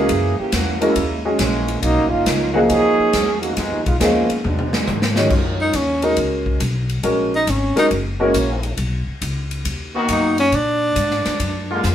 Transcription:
Already playing: trombone section E3 A#3 C#4 G#4
0.09 upright bass F#2, kick, ride
0.39 trombone section E3 A#3 C#4 G4, muted upright bass stroke
0.52 upright bass E2, trombone section E3 A#3 C#4 F#4, kick, snare, hi-hat pedal, ride
0.81 trombone section G#3 A#3 C#4 E4, grand piano G#3 C#4 F#4 A#4, ride
0.96 upright bass D#2, kick, ride
1.25 grand piano G#3 C#4 F#4 G#4
1.38 upright bass A#1, trombone section E3 G#3 A#3 C#4, kick, snare, hi-hat pedal, ride
1.68 ride
1.81 upright bass B1, trombone section F#3 A#3 C#4 D#4, kick, ride
1.97 upright bass A#1
2.09 upright bass F#1, trombone section A#3 C#4 D#4 F4
2.26 upright bass C#2, kick, snare, hi-hat pedal, ride
2.53 trombone section D#3 A#3 C#4 F#4, grand piano F3 A#3 D#4 G#4
2.67 upright bass D#2, trombone section F#3 C#4 D#4 G#4, kick, ride
2.99 muted upright bass stroke
3.13 upright bass E2, kick, snare, hi-hat pedal, ride
3.41 trombone section D#3 A#3 C#4 F#4, ride
3.56 upright bass F2, trombone section F3 G#3 B3 D#4, kick, snare, ride
3.71 upright bass D#2
3.85 upright bass B1, trombone section G#3 B3 D#4 F4, kick, ride
3.99 upright bass D#2, trombone section F3 G#3 B3 C#4, grand piano F3 A#3 D#4 G#4, kick, snare, hi-hat pedal, ride
4.30 muted upright bass stroke, ride
4.44 upright bass E2, trombone section F#3 G#3 B3 D4, mid tom
4.59 mid tom
4.73 snare
4.87 upright bass G#2, hi-hat pedal, high tom
5.02 snare
5.16 grand piano D#3 G#3 C#4 F#4 C#5, snare
5.30 upright bass F#2, trombone section D#3 F#3 C#4 F4, kick, crash
5.61 tenor saxophone D#4
5.73 upright bass D#2, tenor saxophone C#4, kick, hi-hat pedal, ride
6.02 grand piano G#3 C#4 F#4 A#4, tenor saxophone D#4, ride
6.17 upright bass C#2, kick, ride
6.46 kick
6.60 upright bass B1, kick, hi-hat pedal, ride
6.89 ride
7.03 upright bass A#1, grand piano G#3 C#4 F#4 A#4, kick, ride
7.35 tenor saxophone D#4
7.47 upright bass G#1, tenor saxophone C#4, kick, hi-hat pedal, ride
7.76 grand piano G#3 C#4 F#4 A#4, tenor saxophone D#4, muted upright bass stroke, snare, ride
7.91 upright bass F#1, kick, ride
8.19 trombone section E3 A#3 C#4 F#4, grand piano G#3 C#4 F#4 A#4
8.34 upright bass A#1, kick, hi-hat pedal, ride
8.63 ride
8.77 upright bass B1, kick, ride
9.08 muted upright bass stroke
9.22 upright bass C#2, kick, hi-hat pedal, ride
9.51 ride
9.65 upright bass D#2, kick, ride
9.94 trombone section D#3 A#3 B3 F#4
10.09 upright bass F#2, tenor saxophone D#4, kick, hi-hat pedal, ride
10.38 tenor saxophone C#4, ride
10.52 upright bass A#2, tenor saxophone D4, kick, ride
10.96 upright bass G#2, kick, hi-hat pedal, ride
11.11 snare
11.25 muted upright bass stroke, snare, ride
11.39 upright bass F#2, kick, ride
11.69 trombone section D3 G#3 A#3 F4
11.83 upright bass F2, snare, hi-hat pedal

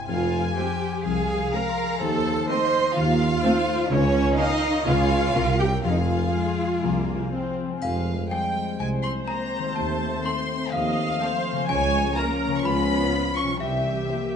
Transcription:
Already playing: harp C4 C5 G5
0.07 tuba F1, double bass section F2, harp F3, cello section F4, violin section F5 G#5
0.25 harp G#3
0.41 harp C5
0.56 viola section G#3 C4, cello section G4, harp F5, violin section G5
0.73 harp C6
0.89 harp G#4
1.04 tuba C2, double bass section C2, harp F3, cello section G#4, violin section F5 G#5
1.21 harp G#3
1.37 harp C5
1.53 viola section G#3 C4, cello section A#4, harp F5, violin section A#5
1.69 harp C6
1.85 harp G#4
2.01 tuba D#2, double bass section D#2, harp D#3, cello section A4, violin section C5 A5
2.17 harp D#4
2.33 harp F4
2.48 viola section A3 C4, harp A4, cello section C5, violin section D#5 C6
2.64 harp F5
2.80 harp C5
2.95 double bass section D#2, tuba D#2, harp D#3, cello section F4, violin section F5
3.12 harp D#4
3.28 harp F4
3.44 viola section A3 C4, harp A4, violin section C5
3.60 harp F5
3.75 harp C5
3.91 double bass section C#2, tuba C#2, harp C#3, cello section C#4, violin section C#5
4.07 harp C#4
4.23 harp F4
4.38 viola section A#3 C#4, cello section D#4, harp A#4, violin section D#5 F5
4.55 harp F5
4.71 harp C#5
4.86 double bass section C#2, tuba C#2, harp C#3, viola section B3 C#4, cello section F4, violin section C#5 F5
5.03 harp B3
5.19 harp F4 C#5
5.35 tuba C2, double bass section C2, harp C3, viola section A#3 C#4, violin section A#4
5.51 harp A#3
5.59 cello section G4, violin section G5
5.67 harp E4 C#5
5.84 tuba F1, double bass section F2, harp F3, cello section F4, violin section G#4 F5
5.91 cello section D#4
5.98 harp G#3, cello section F4
6.17 harp C5
6.34 viola section G#3, harp F5
6.50 harp C6
6.67 harp G#4
6.83 tuba C2, double bass section C2, harp F3, viola section A#3
7.00 harp G#3
7.16 harp C5
7.33 viola section C4, harp F5
7.49 harp C6
7.64 harp F3 G#4
7.69 harp G#3
7.73 harp F4
7.78 tuba F1, french horn section G#3 C4, harp C5, violin section F5, triangle
7.82 double bass section F2, cello section F3, xylophone F5
8.30 cello section G3, violin section C4 G#4 G5, xylophone G5
8.79 tuba C2, double bass section C2, cello section G#3, viola section C5, violin section G#5, xylophone G#5
9.04 cello section C4, xylophone C6, violin section C6
9.27 cello section A#3, violin section C4 G#4 A#5, xylophone A#5
9.58 harp D#3
9.63 harp A3
9.68 harp F4
9.75 tuba D#2, double bass section D#2, cello section A3, french horn section A3, violin section A5, xylophone A5
10.24 cello section C4, violin section C4 A4 C6, xylophone C6
10.72 tuba D#2, double bass section D#2, cello section F3, viola section D#5, xylophone F5, violin section F5
11.21 violin section C4 A4, viola section C5
11.52 harp C#3
11.56 harp A#3
11.61 harp F4
11.65 french horn section F3, cello section G#3, harp C#5, violin section G#5
11.69 tuba C#2, double bass section C#2, french horn section C#4, viola section C#5, xylophone G#5
12.17 cello section A#3, violin section F4 C#5 A#5, viola section A#4, xylophone A#5
12.47 harp C#3
12.52 harp C#4
12.56 harp F4, violin section C#6
12.61 tuba C#2, cello section B3, harp B4
12.65 double bass section C#2, viola section F4, violin section B5, xylophone B5
13.13 violin section F4 B4
13.36 cello section C#4, violin section C#6, xylophone C#6
13.43 harp C3
13.48 harp G3
13.52 harp G4
13.57 tuba C2, harp C5, xylophone E5
13.61 double bass section C2, cello section E3, french horn section G3 C4, viola section G4, violin section E5
14.09 french horn section A#3, violin section G4 C5

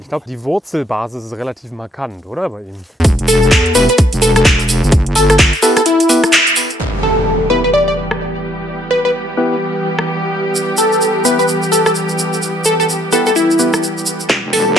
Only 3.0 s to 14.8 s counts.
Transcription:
3.04 wobble bass E1, kick, closed hi-hat, shaker
3.19 wobble bass E1, closed hi-hat
3.28 digital synth lead A4, open hi-hat, shaker
3.42 shaker
3.51 wobble bass E2, kick, clap, closed hi-hat, shaker
3.66 closed hi-hat
3.75 wobble bass E1, synth stab B3 E4 G4 B4, digital synth lead B4, open hi-hat, shaker
3.89 digital synth lead B4, closed hi-hat, shaker
3.98 kick, closed hi-hat, shaker
4.13 wobble bass E1, closed hi-hat, shaker
4.22 digital synth lead A4, open hi-hat, shaker
4.36 digital synth lead A4, cross-stick, closed hi-hat, shaker
4.45 wobble bass E1, kick, clap, closed hi-hat, shaker
4.59 closed hi-hat, shaker
4.69 open hi-hat, shaker
4.83 wobble bass F#1, shaker
4.92 kick, closed hi-hat, shaker
5.06 closed hi-hat
5.15 wobble bass G1, digital synth lead A4, open hi-hat, shaker
5.30 digital synth lead A4, cross-stick, closed hi-hat, shaker
5.39 kick, clap, closed hi-hat, shaker
5.53 closed hi-hat, shaker
5.62 synth stab B3 E4 G4 B4, digital synth lead A4, open hi-hat, shaker
5.77 digital synth lead A4, cross-stick, closed hi-hat, shaker
5.86 digital synth lead E4, closed hi-hat, shaker
6.00 closed hi-hat, shaker
6.09 synth stab B3 E4 G4 B4, open hi-hat, shaker
6.24 cross-stick, closed hi-hat, shaker
6.32 clap, closed hi-hat, shaker
6.47 closed hi-hat, shaker
6.56 open hi-hat, shaker
6.70 closed hi-hat, shaker
6.80 string section E3 G3 B3 G4, impact
7.03 digital synth lead A4
7.50 synth stab B3 E4 G4 B4, digital synth lead B4
7.64 digital synth lead B4
7.74 digital synth lead D5
7.88 digital synth lead D5
8.11 cross-stick
8.91 digital synth lead B4
9.05 digital synth lead B4
9.37 synth stab B3 E4 G4 B4
9.99 cross-stick
10.55 shaker
10.77 digital synth lead A4, shaker
10.92 shaker
11.01 shaker
11.25 synth stab B3 E4 G4 B4, digital synth lead B4, shaker
11.39 digital synth lead B4, shaker
11.48 shaker
11.62 shaker
11.72 digital synth lead A4, shaker
11.86 digital synth lead A4, cross-stick, shaker
11.95 shaker
12.09 shaker
12.19 shaker
12.33 shaker
12.42 shaker
12.65 digital synth lead A4, shaker
12.80 digital synth lead A4, shaker
12.89 shaker
13.12 synth stab B3 E4 G4 B4, digital synth lead A4, shaker
13.26 digital synth lead A4, shaker
13.36 digital synth lead E4, shaker
13.51 shaker
13.59 synth stab B3 E4 G4 B4, shaker
13.73 cross-stick, shaker
13.83 shaker
13.98 shaker
14.06 shaker
14.20 shaker
14.29 wobble bass E1, string section E3 G3 B3 G4, kick, clap
14.44 wobble bass E1
14.53 digital synth lead A4, open hi-hat

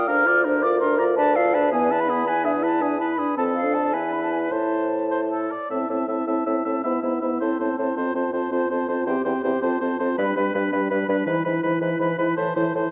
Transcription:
0.07 bassoon D2, french horn D4, oboe A#4, clarinet F5, flute F6
0.26 french horn F4, clarinet D5, oboe D5
0.45 french horn D4, oboe A#4, clarinet C5
0.62 french horn F4, clarinet A#4, oboe D5, flute D6
0.80 french horn D4, oboe A#4, flute C6
0.98 french horn F4, oboe D5, flute A#5
1.17 french horn D4, oboe B4, clarinet D5, flute A5
1.36 french horn F4, oboe A4, flute F5
1.54 french horn D4, oboe B4, flute A5
1.72 bassoon E2, french horn B3, oboe G#4, clarinet B4, flute G#5
1.91 french horn E4, oboe B4, flute A5
2.00 flute B5
2.08 french horn B3, oboe G#4
2.27 french horn E4, oboe B4, clarinet B4, flute G#5
2.45 french horn D4, oboe G#4, flute E5
2.63 french horn E4, oboe B4, flute A5
2.81 french horn D4, oboe G#4, flute G#5
3.00 french horn E4, oboe B4, flute A5
3.10 flute B5
3.19 french horn D4, oboe G#4
3.38 bassoon F2, french horn C4, oboe A4, clarinet A4, flute A5
3.55 flute F5
3.65 french horn D4
3.74 flute A5
3.93 bassoon E2, french horn E4, clarinet B4, oboe B4, flute G#5
4.13 flute B5
4.23 flute A5
4.32 flute G#5
4.51 bassoon A2, french horn E4, clarinet C5, oboe C5, flute A5
5.11 oboe C5
5.31 oboe A4
5.51 oboe D5
5.70 bassoon A2, french horn C4, clarinet E4, oboe E5, flute A5
5.89 bassoon A2, french horn C4, clarinet E4, oboe E5, flute A5
6.08 bassoon A2, french horn C4, clarinet E4, oboe E5, flute A5
6.27 bassoon A2, french horn C4, clarinet E4, oboe E5, flute A5
6.46 bassoon A2, french horn C4, clarinet E4, oboe E5, flute A5
6.65 bassoon A2, french horn C4, clarinet E4, oboe E5, flute A5
6.84 bassoon G#2, french horn B3, clarinet E4, oboe E5, flute B5
7.02 bassoon G#2, french horn B3, clarinet E4, oboe E5, flute B5
7.22 bassoon G#2, french horn B3, clarinet E4, oboe E5, flute B5
7.40 bassoon A2, french horn C4, clarinet E4, oboe C5, flute A5
7.59 bassoon A2, french horn C4, clarinet E4, oboe C5, flute A5
7.78 bassoon A2, french horn C4, clarinet E4, oboe C5, flute A5
7.96 bassoon F2, french horn C4, clarinet F4, oboe C5, flute A5
8.15 bassoon F2, french horn C4, clarinet F4, oboe C5, flute A5
8.33 bassoon F2, french horn C4, clarinet F4, oboe C5, flute A5
8.51 bassoon F2, french horn C4, clarinet F4, oboe C5, flute A5
8.70 bassoon F2, french horn C4, clarinet F4, oboe C5, flute A5
8.88 bassoon F2, french horn C4, clarinet F4, oboe C5, flute A5
9.06 bassoon E2, french horn C4, clarinet G4, oboe C5, flute G5
9.25 bassoon E2, french horn C4, clarinet G4, oboe C5, flute G5
9.43 bassoon E2, french horn C4, clarinet G4, oboe C5, flute G5
9.61 bassoon F2, french horn C4, clarinet F4, oboe C5, flute A5
9.81 bassoon F2, french horn C4, clarinet F4, oboe C5, flute A5
9.99 bassoon F2, french horn C4, clarinet F4, oboe C5, flute A5
10.18 bassoon G2, french horn G3, clarinet D4, oboe B4, flute B5
10.36 bassoon G2, french horn G3, clarinet D4, oboe B4, flute B5
10.54 bassoon G2, french horn G3, clarinet D4, oboe B4, flute B5
10.72 bassoon G2, french horn G3, clarinet D4, oboe B4, flute B5
10.90 bassoon G2, french horn G3, clarinet D4, oboe B4, flute B5
11.08 bassoon G2, french horn G3, clarinet D4, oboe B4, flute B5
11.26 bassoon G#2, french horn E3, clarinet E4, oboe B4, flute B5
11.45 bassoon G#2, french horn E3, clarinet E4, oboe B4, flute B5
11.63 bassoon G#2, french horn E3, clarinet E4, oboe B4, flute B5
11.80 bassoon G#2, french horn E3, clarinet E4, oboe B4, flute B5
11.99 bassoon G#2, french horn E3, clarinet E4, oboe B4, flute B5
12.17 bassoon G#2, french horn E3, clarinet E4, oboe B4, flute B5
12.37 bassoon A2, french horn E3, clarinet E4, oboe C5, flute A5
12.56 bassoon A2, french horn E3, clarinet E4, oboe C5, flute A5
12.75 bassoon A2, french horn E3, clarinet E4, oboe C5, flute A5

